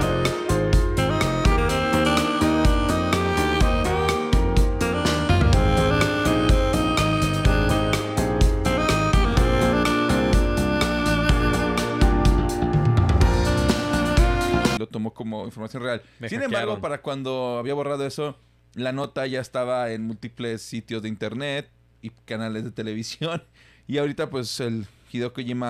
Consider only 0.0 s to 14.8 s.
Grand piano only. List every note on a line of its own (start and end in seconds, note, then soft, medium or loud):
0.00 1.45 D#3 medium
0.00 0.48 D#4 medium
0.00 0.49 F4 medium
0.00 1.45 G4 soft
0.00 0.49 G#4 medium
0.00 1.47 A#4 medium
0.00 1.47 B4 medium
0.00 0.49 C5 medium
0.48 1.35 D#4 medium
0.48 1.35 F4 medium
0.48 1.35 G#4 medium
0.48 1.35 C5 medium
1.44 1.91 D#3 medium
1.44 1.88 A#3 medium
1.44 1.88 D#4 medium
1.44 1.88 G4 medium
1.44 1.51 G#4 medium
1.51 1.91 A#4 medium
1.92 2.36 D#3 medium
1.92 2.36 A#3 medium
1.92 2.36 G4 medium
1.92 2.36 C5 medium
2.40 3.27 A#3 medium
2.40 3.27 D#4 medium
2.40 3.27 G4 medium
2.40 3.27 A#4 medium
3.37 4.05 D#3 medium
3.60 3.82 A#3 medium
3.60 3.82 D#4 medium
3.60 3.82 G4 medium
3.60 3.83 C5 medium
3.84 4.28 A#3 medium
3.84 4.28 D#4 medium
3.84 4.28 G4 medium
3.84 4.28 A#4 medium
4.32 5.19 A#3 medium
4.32 5.19 D#4 medium
4.32 5.19 G4 medium
4.32 5.19 A#4 medium
5.52 6.21 G#2 medium
5.52 5.74 C4 medium
5.52 5.74 D#4 medium
5.52 5.74 G4 medium
5.52 5.75 G#4 medium
5.76 6.20 D#3 medium
5.76 6.20 C4 medium
5.76 6.20 G4 medium
5.76 6.20 G#4 medium
6.24 7.11 C4 medium
6.24 7.11 D#4 medium
6.24 7.11 G4 medium
6.24 7.11 G#4 medium
7.44 8.13 G#2 medium
7.44 7.66 C4 medium
7.44 7.66 D#4 medium
7.44 7.67 G4 medium
7.44 7.67 G#4 medium
7.68 8.12 C4 medium
7.68 8.12 D#4 medium
7.68 8.12 G4 medium
7.68 8.12 G#4 medium
8.17 9.03 C4 medium
8.17 9.03 D#4 medium
8.17 9.03 G4 medium
8.17 9.04 G#4 medium
9.36 10.05 A#2 medium
9.36 9.58 A#3 medium
9.36 9.58 D4 medium
9.36 9.59 F4 medium
9.36 9.59 G#4 medium
9.61 10.04 A#3 medium
9.61 10.04 D4 medium
9.61 10.04 F4 medium
9.61 10.05 G#4 medium
10.08 10.95 A#3 medium
10.08 10.95 D4 medium
10.08 10.95 F4 medium
10.08 10.96 G#4 medium
11.29 11.97 A#2 medium
11.29 11.51 A#3 medium
11.29 11.51 D4 medium
11.29 11.51 F4 medium
11.29 11.51 G#4 medium
11.53 11.96 A#3 medium
11.53 11.96 D4 medium
11.53 11.97 F4 medium
11.53 11.97 G#4 medium
12.01 12.87 A#3 medium
12.01 12.87 D4 medium
12.01 12.87 F4 medium
12.01 12.88 G4 medium
13.20 13.89 A#2 medium
13.20 14.07 C4 medium
13.20 14.07 D4 medium
13.20 14.07 F4 medium
13.20 14.08 A#4 medium